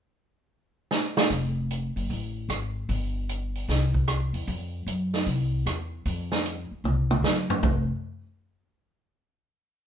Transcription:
0, 0, Header, 1, 4, 480
1, 0, Start_track
1, 0, Tempo, 396040
1, 1585, Time_signature, 4, 2, 24, 8
1, 11952, End_track
2, 0, Start_track
2, 0, Title_t, "Upright bass"
2, 0, Program_c, 0, 32
2, 1579, Note_on_c, 0, 29, 84
2, 2329, Note_off_c, 0, 29, 0
2, 2376, Note_on_c, 0, 30, 70
2, 2532, Note_off_c, 0, 30, 0
2, 2547, Note_on_c, 0, 33, 73
2, 2993, Note_off_c, 0, 33, 0
2, 3013, Note_on_c, 0, 32, 72
2, 3465, Note_off_c, 0, 32, 0
2, 3500, Note_on_c, 0, 31, 86
2, 4414, Note_off_c, 0, 31, 0
2, 4464, Note_on_c, 0, 36, 81
2, 5210, Note_off_c, 0, 36, 0
2, 5250, Note_on_c, 0, 40, 65
2, 5408, Note_off_c, 0, 40, 0
2, 5424, Note_on_c, 0, 41, 91
2, 5870, Note_off_c, 0, 41, 0
2, 5896, Note_on_c, 0, 42, 77
2, 6345, Note_off_c, 0, 42, 0
2, 6383, Note_on_c, 0, 36, 83
2, 6828, Note_off_c, 0, 36, 0
2, 6857, Note_on_c, 0, 40, 70
2, 7305, Note_off_c, 0, 40, 0
2, 7341, Note_on_c, 0, 41, 88
2, 8086, Note_off_c, 0, 41, 0
2, 8289, Note_on_c, 0, 36, 79
2, 8739, Note_off_c, 0, 36, 0
2, 8754, Note_on_c, 0, 42, 73
2, 9211, Note_off_c, 0, 42, 0
2, 9247, Note_on_c, 0, 29, 93
2, 9545, Note_off_c, 0, 29, 0
2, 11952, End_track
3, 0, Start_track
3, 0, Title_t, "Muted upright bass strokes"
3, 8134, Note_on_c, 9, 29, 40
3, 8255, Note_off_c, 9, 29, 0
3, 11952, End_track
4, 0, Start_track
4, 0, Title_t, "Drums"
4, 1102, Note_on_c, 9, 38, 64
4, 1223, Note_off_c, 9, 38, 0
4, 1418, Note_on_c, 9, 38, 88
4, 1540, Note_off_c, 9, 38, 0
4, 1578, Note_on_c, 9, 46, 46
4, 1580, Note_on_c, 9, 36, 32
4, 1699, Note_off_c, 9, 46, 0
4, 1701, Note_off_c, 9, 36, 0
4, 2068, Note_on_c, 9, 42, 55
4, 2189, Note_off_c, 9, 42, 0
4, 2384, Note_on_c, 9, 46, 38
4, 2505, Note_off_c, 9, 46, 0
4, 2545, Note_on_c, 9, 36, 33
4, 2548, Note_on_c, 9, 46, 45
4, 2666, Note_off_c, 9, 36, 0
4, 2669, Note_off_c, 9, 46, 0
4, 3026, Note_on_c, 9, 42, 57
4, 3027, Note_on_c, 9, 37, 64
4, 3147, Note_off_c, 9, 42, 0
4, 3148, Note_off_c, 9, 37, 0
4, 3502, Note_on_c, 9, 36, 33
4, 3504, Note_on_c, 9, 46, 45
4, 3624, Note_off_c, 9, 36, 0
4, 3625, Note_off_c, 9, 46, 0
4, 3989, Note_on_c, 9, 42, 54
4, 4110, Note_off_c, 9, 42, 0
4, 4307, Note_on_c, 9, 46, 37
4, 4428, Note_off_c, 9, 46, 0
4, 4467, Note_on_c, 9, 36, 32
4, 4475, Note_on_c, 9, 46, 48
4, 4476, Note_on_c, 9, 38, 38
4, 4589, Note_off_c, 9, 36, 0
4, 4596, Note_off_c, 9, 46, 0
4, 4597, Note_off_c, 9, 38, 0
4, 4779, Note_on_c, 9, 36, 52
4, 4900, Note_off_c, 9, 36, 0
4, 4941, Note_on_c, 9, 42, 56
4, 4942, Note_on_c, 9, 37, 64
4, 5062, Note_off_c, 9, 42, 0
4, 5063, Note_off_c, 9, 37, 0
4, 5259, Note_on_c, 9, 46, 38
4, 5380, Note_off_c, 9, 46, 0
4, 5425, Note_on_c, 9, 36, 32
4, 5428, Note_on_c, 9, 46, 46
4, 5546, Note_off_c, 9, 36, 0
4, 5549, Note_off_c, 9, 46, 0
4, 5908, Note_on_c, 9, 42, 56
4, 6029, Note_off_c, 9, 42, 0
4, 6224, Note_on_c, 9, 46, 40
4, 6225, Note_on_c, 9, 38, 40
4, 6345, Note_off_c, 9, 46, 0
4, 6347, Note_off_c, 9, 38, 0
4, 6382, Note_on_c, 9, 46, 47
4, 6384, Note_on_c, 9, 36, 34
4, 6503, Note_off_c, 9, 46, 0
4, 6505, Note_off_c, 9, 36, 0
4, 6866, Note_on_c, 9, 42, 56
4, 6868, Note_on_c, 9, 37, 65
4, 6988, Note_off_c, 9, 42, 0
4, 6989, Note_off_c, 9, 37, 0
4, 7339, Note_on_c, 9, 46, 47
4, 7341, Note_on_c, 9, 36, 34
4, 7460, Note_off_c, 9, 46, 0
4, 7462, Note_off_c, 9, 36, 0
4, 7655, Note_on_c, 9, 38, 61
4, 7777, Note_off_c, 9, 38, 0
4, 7826, Note_on_c, 9, 42, 58
4, 7947, Note_off_c, 9, 42, 0
4, 8303, Note_on_c, 9, 47, 44
4, 8424, Note_off_c, 9, 47, 0
4, 8613, Note_on_c, 9, 47, 64
4, 8734, Note_off_c, 9, 47, 0
4, 8775, Note_on_c, 9, 38, 65
4, 8897, Note_off_c, 9, 38, 0
4, 9089, Note_on_c, 9, 43, 86
4, 9210, Note_off_c, 9, 43, 0
4, 9245, Note_on_c, 9, 43, 88
4, 9251, Note_on_c, 9, 36, 90
4, 9367, Note_off_c, 9, 43, 0
4, 9372, Note_off_c, 9, 36, 0
4, 11952, End_track
0, 0, End_of_file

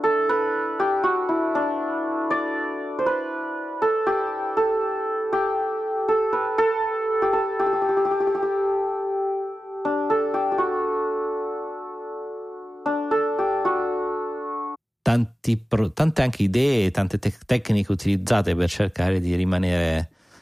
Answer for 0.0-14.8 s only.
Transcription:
0, 0, Header, 1, 2, 480
1, 0, Start_track
1, 0, Tempo, 503356
1, 25, Time_signature, 6, 3, 24, 8
1, 14077, End_track
2, 0, Start_track
2, 0, Title_t, "Santur"
2, 0, Program_c, 0, 15
2, 0, Note_on_c, 0, 62, 62
2, 0, Note_on_c, 0, 64, 63
2, 0, Note_on_c, 0, 66, 80
2, 34, Note_on_c, 0, 69, 91
2, 280, Note_on_c, 0, 71, 86
2, 759, Note_on_c, 0, 67, 88
2, 816, Note_off_c, 0, 66, 0
2, 987, Note_on_c, 0, 66, 78
2, 1044, Note_off_c, 0, 67, 0
2, 1224, Note_off_c, 0, 64, 0
2, 1228, Note_on_c, 0, 64, 69
2, 1474, Note_off_c, 0, 62, 0
2, 1478, Note_on_c, 0, 62, 86
2, 2197, Note_on_c, 0, 74, 94
2, 2823, Note_off_c, 0, 69, 0
2, 2848, Note_on_c, 0, 72, 64
2, 2905, Note_off_c, 0, 71, 0
2, 2921, Note_on_c, 0, 71, 82
2, 2978, Note_off_c, 0, 72, 0
2, 3641, Note_on_c, 0, 69, 90
2, 3877, Note_on_c, 0, 67, 83
2, 3935, Note_off_c, 0, 66, 0
2, 4353, Note_off_c, 0, 69, 0
2, 4357, Note_on_c, 0, 69, 87
2, 4544, Note_off_c, 0, 74, 0
2, 4548, Note_off_c, 0, 64, 0
2, 5035, Note_off_c, 0, 62, 0
2, 5075, Note_off_c, 0, 67, 0
2, 5079, Note_on_c, 0, 67, 87
2, 5531, Note_off_c, 0, 71, 0
2, 5798, Note_off_c, 0, 69, 0
2, 5802, Note_on_c, 0, 69, 83
2, 6033, Note_on_c, 0, 71, 75
2, 6273, Note_off_c, 0, 69, 0
2, 6277, Note_on_c, 0, 69, 101
2, 6882, Note_off_c, 0, 67, 0
2, 6885, Note_on_c, 0, 67, 72
2, 6987, Note_off_c, 0, 69, 0
2, 6991, Note_on_c, 0, 69, 75
2, 7239, Note_off_c, 0, 67, 0
2, 7242, Note_on_c, 0, 67, 73
2, 7304, Note_off_c, 0, 67, 0
2, 7308, Note_on_c, 0, 67, 51
2, 7366, Note_off_c, 0, 67, 0
2, 7370, Note_on_c, 0, 67, 51
2, 7450, Note_off_c, 0, 67, 0
2, 7454, Note_on_c, 0, 67, 44
2, 7519, Note_off_c, 0, 67, 0
2, 7522, Note_on_c, 0, 67, 51
2, 7594, Note_off_c, 0, 67, 0
2, 7598, Note_on_c, 0, 67, 53
2, 7673, Note_off_c, 0, 67, 0
2, 7677, Note_on_c, 0, 67, 56
2, 7730, Note_off_c, 0, 67, 0
2, 7734, Note_on_c, 0, 67, 46
2, 7817, Note_off_c, 0, 67, 0
2, 7821, Note_on_c, 0, 67, 56
2, 7882, Note_off_c, 0, 67, 0
2, 7886, Note_on_c, 0, 67, 50
2, 7955, Note_off_c, 0, 67, 0
2, 7959, Note_on_c, 0, 67, 59
2, 8030, Note_off_c, 0, 67, 0
2, 8034, Note_on_c, 0, 67, 51
2, 8643, Note_off_c, 0, 71, 0
2, 9392, Note_on_c, 0, 62, 74
2, 9626, Note_off_c, 0, 69, 0
2, 9630, Note_on_c, 0, 69, 81
2, 9856, Note_off_c, 0, 67, 0
2, 9860, Note_on_c, 0, 67, 72
2, 10024, Note_off_c, 0, 67, 0
2, 10028, Note_on_c, 0, 67, 50
2, 10090, Note_on_c, 0, 66, 67
2, 10147, Note_off_c, 0, 67, 0
2, 12256, Note_off_c, 0, 62, 0
2, 12260, Note_on_c, 0, 62, 79
2, 12418, Note_off_c, 0, 69, 0
2, 12503, Note_on_c, 0, 69, 82
2, 12765, Note_on_c, 0, 67, 69
2, 12822, Note_off_c, 0, 66, 0
2, 13016, Note_on_c, 0, 66, 69
2, 13073, Note_off_c, 0, 67, 0
2, 14077, Note_off_c, 0, 62, 0
2, 14077, Note_off_c, 0, 66, 0
2, 14077, Note_off_c, 0, 69, 0
2, 14077, End_track
0, 0, End_of_file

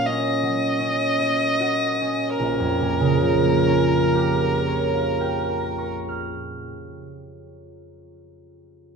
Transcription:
0, 0, Header, 1, 3, 480
1, 0, Start_track
1, 0, Key_signature, -5, "minor"
1, 0, Tempo, 1463415
1, 255, Tempo, 1617251
1, 735, Time_signature, 6, 3, 24, 8
1, 735, Tempo, 1449275
1, 2907, End_track
2, 0, Start_track
2, 0, Title_t, "Violin"
2, 0, Program_c, 0, 40
2, 18, Note_on_c, 0, 75, 50
2, 728, Note_off_c, 0, 75, 0
2, 729, Note_on_c, 0, 70, 41
2, 1904, Note_off_c, 0, 70, 0
2, 2907, End_track
3, 0, Start_track
3, 0, Title_t, "Harp"
3, 0, Program_c, 1, 46
3, 0, Note_on_c, 1, 46, 43
3, 0, Note_on_c, 1, 54, 26
3, 0, Note_on_c, 1, 58, 27
3, 0, Note_on_c, 1, 66, 28
3, 24, Note_on_c, 1, 61, 29
3, 136, Note_off_c, 1, 54, 0
3, 140, Note_on_c, 1, 54, 25
3, 259, Note_off_c, 1, 61, 0
3, 263, Note_on_c, 1, 61, 26
3, 373, Note_off_c, 1, 58, 0
3, 377, Note_on_c, 1, 58, 23
3, 497, Note_off_c, 1, 66, 0
3, 500, Note_on_c, 1, 66, 23
3, 617, Note_off_c, 1, 61, 0
3, 621, Note_on_c, 1, 61, 23
3, 647, Note_off_c, 1, 46, 0
3, 735, Note_on_c, 1, 34, 32
3, 756, Note_off_c, 1, 66, 0
3, 759, Note_off_c, 1, 54, 0
3, 802, Note_on_c, 1, 41, 33
3, 870, Note_on_c, 1, 46, 31
3, 936, Note_on_c, 1, 49, 31
3, 1008, Note_on_c, 1, 53, 26
3, 1075, Note_off_c, 1, 58, 0
3, 1079, Note_on_c, 1, 58, 25
3, 1153, Note_off_c, 1, 61, 0
3, 1157, Note_on_c, 1, 61, 26
3, 1235, Note_on_c, 1, 65, 27
3, 1316, Note_on_c, 1, 67, 26
3, 1405, Note_on_c, 1, 70, 26
3, 1490, Note_on_c, 1, 73, 24
3, 1580, Note_on_c, 1, 77, 23
3, 1667, Note_on_c, 1, 79, 23
3, 1762, Note_on_c, 1, 82, 24
3, 1856, Note_on_c, 1, 85, 23
3, 1957, Note_on_c, 1, 89, 22
3, 2026, Note_off_c, 1, 34, 0
3, 2094, Note_off_c, 1, 41, 0
3, 2162, Note_off_c, 1, 46, 0
3, 2228, Note_off_c, 1, 49, 0
3, 2254, Note_off_c, 1, 58, 0
3, 2275, Note_off_c, 1, 53, 0
3, 2333, Note_off_c, 1, 61, 0
3, 2410, Note_off_c, 1, 65, 0
3, 2491, Note_off_c, 1, 67, 0
3, 2580, Note_off_c, 1, 70, 0
3, 2652, Note_off_c, 1, 85, 0
3, 2653, Note_off_c, 1, 79, 0
3, 2653, Note_off_c, 1, 82, 0
3, 2653, Note_off_c, 1, 89, 0
3, 2655, Note_off_c, 1, 73, 0
3, 2655, Note_off_c, 1, 77, 0
3, 2907, End_track
0, 0, End_of_file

